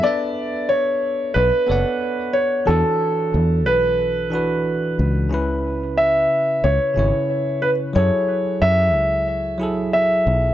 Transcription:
<<
  \new Staff \with { instrumentName = "Grand piano" } { \time 4/4 \key b \dorian \tempo 4 = 91 d''4 cis''4 b'4. cis''8 | a'4. b'2 r8 | r4 e''4 cis''4. b'8 | cis''4 e''2 e''4 | }
  \new Staff \with { instrumentName = "Tine electric piano" } { \time 4/4 \key b \dorian <b d' a' b' e''>2~ <b d' a' b' e''>8 <b a' cis'' d'' fis''>4. | <e d' fis' a'>2~ <e d' fis' a'>8 <e d' fis' b'>4. | <cis cis' e' b'>2~ <cis cis' e' b'>8 <cis cis' e' cis''>4. | <fis e' gis' a'>2~ <fis e' gis' a'>8 <fis e' gis' a'>4. | }
  \new Staff \with { instrumentName = "Fingered electric bass" } { \clef bass \time 4/4 \key b \dorian r2 b,,8 fis,,8 r4 | e,8 r8 e,8 b,,2 cis,8~ | cis,4. r8 cis,8 gis,,8 r4 | fis,8 r8 fis,8 cis,2 b,,8 | }
>>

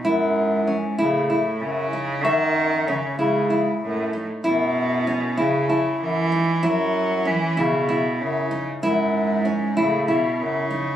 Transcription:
<<
  \new Staff \with { instrumentName = "Celesta" } { \time 7/8 \key fis \dorian \tempo 4 = 96 r2. r8 | cis'''2. r8 | r2 a''4.~ | a''4. r2 |
r2. r8 | }
  \new Staff \with { instrumentName = "Nylon-string guitar" } { \time 7/8 \key fis \dorian e'4 cis'8 e'8 e'4 dis'8 | e''4 cis'8 e'8 e'4 dis'8 | e'4 cis'8 e'8 e'4 dis'8 | e'4 cis'8 e'8 e'4 dis'8 |
e'4 cis'8 e'8 e'4 dis'8 | }
  \new Staff \with { instrumentName = "Cello" } { \clef bass \time 7/8 \key fis \dorian gis,4. a,4 cis4 | dis4 cis8 gis,4 a,8. r16 | b,4. cis4 e4 | fis4 e8 b,4 cis8. r16 |
gis,4. a,8 b,8 cis4 | }
  \new Staff \with { instrumentName = "Bass clarinet" } { \clef bass \time 7/8 \key fis \dorian fis,4. cis4 fis,8 r8 | fis,4. cis4 fis,8 r8 | fis,4. cis4 fis,8 r8 | fis,4. cis4 fis,8 r8 |
fis,4. cis4 fis,8 r8 | }
>>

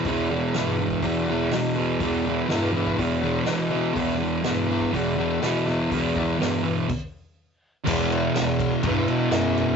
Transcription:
<<
  \new Staff \with { instrumentName = "Distorted electric guitar" } { \clef bass \time 4/4 \key e \minor \tempo 4 = 123 <e, b, e>8 <b, e>8 <e, b, e>8 <b, e>8 <e, b, e>8 <e, b, e>8 <e, b, e>8 <b, e>8 | <e, b, e>8 <b, e>8 <e, b, e>8 <b, e>8 <e, b, e>8 <e, b, e>8 <e, b, e>8 <b, e>8 | <e, b, e>8 <b, e>8 <e, b, e>8 <b, e>8 <e, b, e>8 <e, b, e>8 <e, b, e>8 <b, e>8 | <e, b, e>8 <b, e>8 <e, b, e>8 <b, e>8 r2 |
<e, b, e>2 <e, b, e>2 | }
  \new Staff \with { instrumentName = "Bass clarinet" } { \clef bass \time 4/4 \key e \minor e,4 g,4 e,4 b,4 | e,4 g,4 e,4 b,4 | e,4 g,4 e,4 b,4 | e,4 g,4 r2 |
e,4 e,4 g,8 b,8 fis,4 | }
  \new DrumStaff \with { instrumentName = "Drums" } \drummode { \time 4/4 <hho bd>4 <hho sn>8. bd16 <hho bd>4 <hho sn>4 | <hho bd>4 <hho sn>8. bd16 <hho bd>4 <hho sn>4 | <hho bd>4 <hho sn>8. bd16 <hho bd>4 <hho sn>8 sn8 | <hho bd>8 bd8 <hho sn>4 <cymc bd>4 r4 |
<cymc bd>8 cymc8 <cymc sn>8 <cymc bd>8 <cymc bd>8 cymc8 <cymc sn>8 cymc8 | }
>>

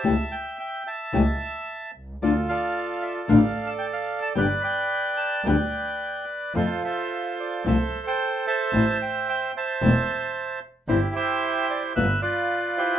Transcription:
<<
  \new Staff \with { instrumentName = "Bandoneon" } { \time 4/4 \key a \minor \tempo 4 = 111 << { a''8 g''8 g''8 a''2 r8 | d''8 f''4 e''8 f''8. a''16 g''16 f''8 a''16 | g''8 b''4 a''8 g''4. r8 | c''8 e''4 d''8 e''8. g''8. a''8~ |
a''8 g''8 g''8 a''2 r8 | c''8 e''4 d''8 e''8 d''4 c''8 | } \\ { e''4. e''2 r8 | <f' a'>8 <a' d''>4. <a' d''>2 | <b' d''>8 <d'' g''>4. <b' d''>2 | <f' a'>8 <a' c''>4. <a' c''>8. c''8. <c'' e''>8~ |
<c'' e''>4. <c'' e''>2 r8 | <e' g'>8 <g' c''>4. b'8 <f' b'>4 <e' g'>8 | } >> }
  \new Staff \with { instrumentName = "Nylon-string guitar" } { \time 4/4 \key a \minor <cis e a cis' g'>8 r4. <cis e a cis' g'>8 r4. | <d a d' f'>8 r4. <d a d' f'>8 r4. | <d g b d' g'>8 r4. <d g b d' g'>8 r4. | <c f a c' f'>8 r4. <c f a c' f'>8 r4. |
<e a c' e'>8 r4. <e a c' e'>8 r4. | <g c' e'>8 r4. <g b f'>8 r4. | }
  \new Staff \with { instrumentName = "Double bass" } { \clef bass \time 4/4 \key a \minor cis,8 r4. cis,8 r4 c,8 | d,8 r4. a,,8 r4. | g,,8 r4. d,8 r4. | f,8 r4. c,8 r4. |
a,,8 r4. e,,8 r4. | g,,8 r4. g,,8 r4. | }
>>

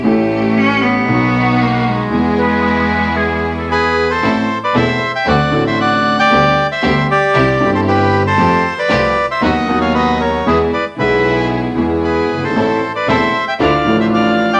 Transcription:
<<
  \new Staff \with { instrumentName = "Bandoneon" } { \time 4/4 \key a \minor \tempo 4 = 115 r1 | r2. <gis' b'>8. <a' c''>16~ | <a' c''>8. <b' d''>16 <c'' e''>8. <e'' g''>16 <d'' fis''>8. <c'' e''>16 <d'' fis''>8. <d'' g''>16~ | <d'' g''>8. <c'' e''>8. <g' d''>4~ <g' d''>16 <a' c''>16 <g' b'>8. <a' c''>16~ |
<a' c''>8. <b' d''>4 <c'' e''>16 <dis'' fis''>8. <cis'' f''>16 <b' dis''>8 <bes' cis''>8 | <gis' b'>8 <b' d''>8 <b' e''>4 r4 <gis' b'>8. <a' c''>16~ | <a' c''>8. <b' d''>16 <c'' e''>8. <e'' g''>16 <d'' f''>8. <c'' e''>16 <d'' f''>8. <d'' g''>16 | }
  \new Staff \with { instrumentName = "Flute" } { \time 4/4 \key a \minor r1 | r8 b'4. gis'8. a'16 gis'4 | r1 | r1 |
r1 | r1 | r1 | }
  \new Staff \with { instrumentName = "String section" } { \time 4/4 \key a \minor <a cis' g'>2 <b dis' fis'>2 | <b e' gis'>1 | <c' e' a'>8 r8 <c' e' a'>8 r8 <c' d' fis'>8 <c' d' fis'>4. | <b d' g'>8 r8 <b d' g'>8 r8 <c' e' g'>8 <c' e' g'>4. |
<a f' g'>8 r8 <a f' g'>8 r8 <b dis' fis'>8 <b dis' fis'>4. | <b e' gis'>8 r8 <b e' gis'>4. <b e' gis'>4. | <c' e' a'>8 r8 <c' e' a'>8 r8 <d' e' f'>8 <d' f'>4. | }
  \new Staff \with { instrumentName = "Cello" } { \time 4/4 \key a \minor a4 cis'8 b4. bes8 gis8~ | gis2. r4 | r1 | r1 |
r1 | r1 | r1 | }
  \new Staff \with { instrumentName = "Upright piano" } { \clef bass \time 4/4 \key a \minor << { <a,, a, e a cis' g'>2 <b,, b, dis fis b fis'>2 | <e, e gis b gis'>1 | <a,, a, e a c' a'>8 r8 <e,, e, e a c' a'>8 r8 <d, d a c' fis'>8 <a,, a, d a c' fis'>4. | <d, d g b g'>8 r8 <d, d g b g'>8 r8 <c, c e g c' g'>8 <g,, g, e g c' g'>4. |
<f, f a c' g'>8 r8 <c, c f a c' g'>8 r8 <dis, dis fis b fis'>8 <dis, dis fis b fis'>4. | <e, e gis b gis'>8 r8 <b,, b, e gis b gis'>4. <e, e gis b gis'>4. | <a,, a, e a c' a'>8 r8 <e,, e, e a c' a'>8 r8 <d, d e a d' f'>8 <a,, a, f a d' f'>4. | } \\ { r1 | r1 | r1 | r1 |
r1 | r2. r8 r32 fis,,32 g,,32 gis,,32 | r1 | } >> }
  \new Staff \with { instrumentName = "Double bass" } { \clef bass \time 4/4 \key a \minor a,,2 b,,2 | e,1 | a,,8 r8 e,,8 r8 d,8 a,,4. | d,8 r8 d,8 r8 c,8 g,,4. |
f,8 r8 c,8 r8 dis,8 dis,4. | e,8 r8 b,,4. e,4 g,,8 | a,,8 r8 e,,8 r8 d,8 a,,4. | }
>>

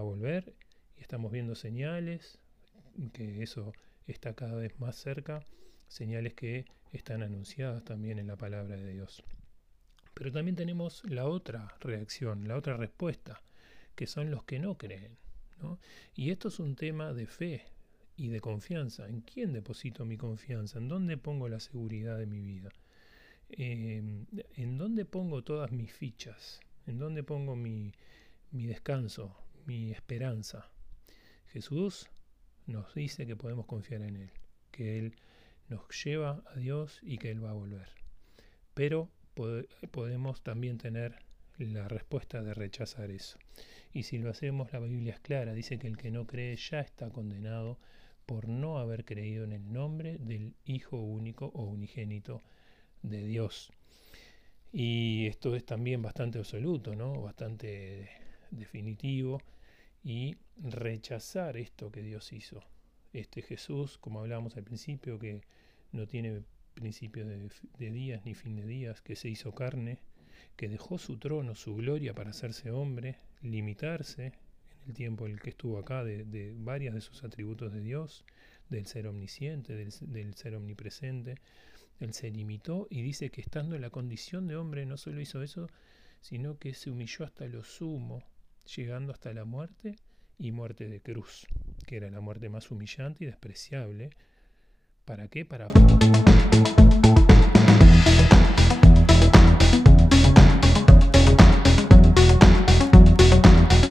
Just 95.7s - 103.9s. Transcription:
<<
  \new Staff \with { instrumentName = "Synth arpeggio sound" } { \time 4/4 \key a \lydian \tempo 4 = 117 a16 r16 a'16 a16 a16 r16 a'16 e'16 a16 r16 a'16 e'16 a'16 r16 e'16 a,16 | e16 r16 e'16 e16 e16 r16 e'16 b16 e16 r16 e'16 e16 e16 r16 e'16 b16 | cis16 r16 cis'16 cis16 cis16 r16 cis'16 gis16 cis16 r16 cis'16 cis16 cis16 r16 cis'16 gis16 | fis16 r16 fis'16 fis16 fis16 r16 fis'16 cis'16 fis16 r16 fis'16 fis16 fis16 r16 fis'16 cis'16 | }
  \new Staff \with { instrumentName = "Fingered electric bass" } { \clef bass \time 4/4 \key a \lydian a,,8 a,8 a,,8 a,8 a,,8 a,8 a,,8 a,8 | e,8 e,,8 e,8 e,,8 e,8 e,,8 e,8 e,,8 | e,8 e,,8 e,8 e,,8 e,8 e,,8 e,8 e,,8 | e,8 e,,8 e,8 e,,8 e,8 e,,8 e,8 e,,8 | }
  \new DrumStaff \with { instrumentName = "Drums" } \drummode { \time 4/4 <hh bd>16 hh16 hh16 hh16 <hh bd sn>16 hh16 hh16 hh16 <hh bd>16 hh16 hh16 <hh bd>16 <hh bd sn>16 hh16 <hh sn>16 <hh sn>16 | <cymc hh bd>16 hh16 hho16 hh16 <hc hh bd sn>16 hh16 hho16 hh16 <hh bd>16 hh16 hho16 hh16 <hc hh bd sn>16 hh16 hho16 hh16 | <hh bd>16 hh16 hho16 hh16 <hc hh bd sn>16 hh16 hho16 hh16 <hh bd>16 hh16 hho16 hh16 <hc hh bd sn>16 hh16 hho16 hh16 | <hh bd>16 hh16 hho16 hh16 <hc hh bd sn>16 hh16 hho16 hh16 <hh bd>16 hh16 hho16 hh16 <hc hh bd sn>16 hh16 hho16 hh16 | }
>>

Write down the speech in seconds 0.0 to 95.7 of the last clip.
volver y estamos viendo señales que eso está cada vez más cerca señales que están anunciadas también en la palabra de Dios. Pero también tenemos la otra reacción, la otra respuesta, que son los que no creen. Y esto es un tema de fe y de confianza. ¿En quién deposito mi confianza? ¿En dónde pongo la seguridad de mi vida? Em, ¿En dónde pongo todas mis fichas? ¿En dónde pongo mi, mi descanso, mi esperanza? Jesús nos dice que podemos confiar en Él, que Él nos lleva a Dios y que Él va a volver. Pero podemos también tener la respuesta de rechazar eso. Y si lo hacemos, la Biblia es clara, dice que el que no cree ya está condenado por no haber creído en el nombre del Hijo único o unigénito de Dios. Y esto es también bastante absoluto, ¿no? bastante definitivo, y rechazar esto que Dios hizo este Jesús, como hablábamos al principio, que no tiene principio de, días ni fin de días, que se hizo carne, que dejó su trono, su gloria para hacerse hombre, limitarse el tiempo el que estuvo acá de, de varias de sus atributos de Dios, del ser omnisciente, del, del, ser omnipresente. Él se limitó y dice que estando en la condición de hombre no solo hizo eso, sino que se humilló hasta lo sumo, llegando hasta la muerte y muerte de cruz, que era la muerte más humillante y despreciable. ¿Para qué? Para